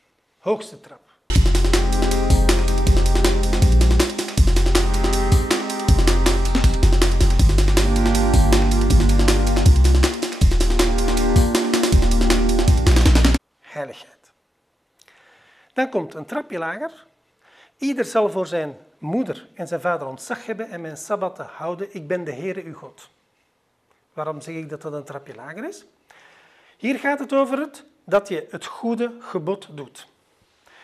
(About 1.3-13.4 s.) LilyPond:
<<
  \new Staff \with { instrumentName = "Ambient pad" } { \time 4/4 \key f \dorian \tempo 4 = 159 <aes c' ees' g'>2.~ <aes c' ees' g'>8 r8 | <aes c' ees' g'>2~ <aes c' ees' g'>8 r4. | <aes c' ees' g'>2.~ <aes c' ees' g'>8 r8 | <aes c' ees' g'>2~ <aes c' ees' g'>8 r4. |
<bes d' f' g'>2.~ <bes d' f' g'>8 r8 | <bes d' f' g'>2~ <bes d' f' g'>8 r4. | <bes d' f' g'>2.~ <bes d' f' g'>8 r8 | <bes d' f' g'>2~ <bes d' f' g'>8 r4. | }
  \new Staff \with { instrumentName = "808-style bass" } { \clef bass \time 4/4 \key f \dorian f,,2~ f,,8 f,,4. | f,,2 bes,,4 r4 | f,,2~ f,,8 r4. | f,,2 ees,,8 f,,4 f,,8 |
g,,2~ g,,8 g,,4. | g,,2 c,4 r4 | ees,,2~ ees,,8 r4. | ees,,2 bes,,8 bes,,8 bes,,4 | }
  \new DrumStaff \with { instrumentName = "Drums" } \drummode { \time 4/4 <hh bd cymr>16 <hh sn>16 <hh cymr sn>16 sn16 <hh cymr sn>8 <hh cymr>16 sn16 <hh cymr>8 <hh hho bd>8 <hh cymr sn>16 sn16 <hh cymr>16 cymr16 | <hh bd cymr>16 sn16 <hh cymr>16 sn16 <hh cymr sn>8 <hh cymr>16 sn16 <hh bd cymr>16 cymr16 <hh cymr sn>16 sn16 <hh cymr sn>16 cymr16 <hh cymr sn>16 <cymr sn>16 | <hh bd cymr>16 <hh sn>16 <hh cymr sn>16 sn16 <hh cymr sn>8 <hh cymr>16 sn16 <hh cymr>8 <hh hho bd>8 <hh cymr sn>16 sn16 <hh cymr>16 cymr16 | <hh bd cymr>16 sn16 <hh cymr sn>8 <hh cymr sn>8 <hh cymr>16 sn16 <hh bd cymr>16 cymr16 <hh cymr sn>16 sn16 <hh cymr sn>16 cymr16 <hh cymr sn>16 <cymr sn>16 |
<hh bd cymr>16 <hh sn>16 <hh cymr sn>16 sn16 <hh cymr sn>8 <hh cymr>16 sn16 <hh cymr>8 <hh hho bd>8 <hh cymr sn>16 sn16 <hh cymr>16 cymr16 | <hh bd cymr>16 sn16 <hh cymr>16 sn16 <hh cymr sn>8 <hh cymr>16 sn16 <hh bd cymr>16 cymr16 <hh cymr sn>16 sn16 <hh cymr sn>16 cymr16 <hh cymr sn>16 <cymr sn>16 | <hh bd cymr>16 <hh sn>16 <hh cymr sn>16 sn16 <hh cymr sn>8 <hh cymr>16 sn16 <hh cymr>8 <hh hho bd>8 <hh cymr sn>16 sn16 <hh cymr sn>16 <cymr sn>16 | <hh bd cymr>16 sn16 <hh cymr>16 sn16 <hh cymr sn>8 <hh cymr>16 sn16 <hh bd cymr>16 cymr16 <hh cymr sn>32 <hh sn>32 <hh cymr sn>32 <hh sn>32 <hh cymr sn>16 <hh cymr sn>16 <hh cymr sn>16 <hh cymr sn>16 | }
>>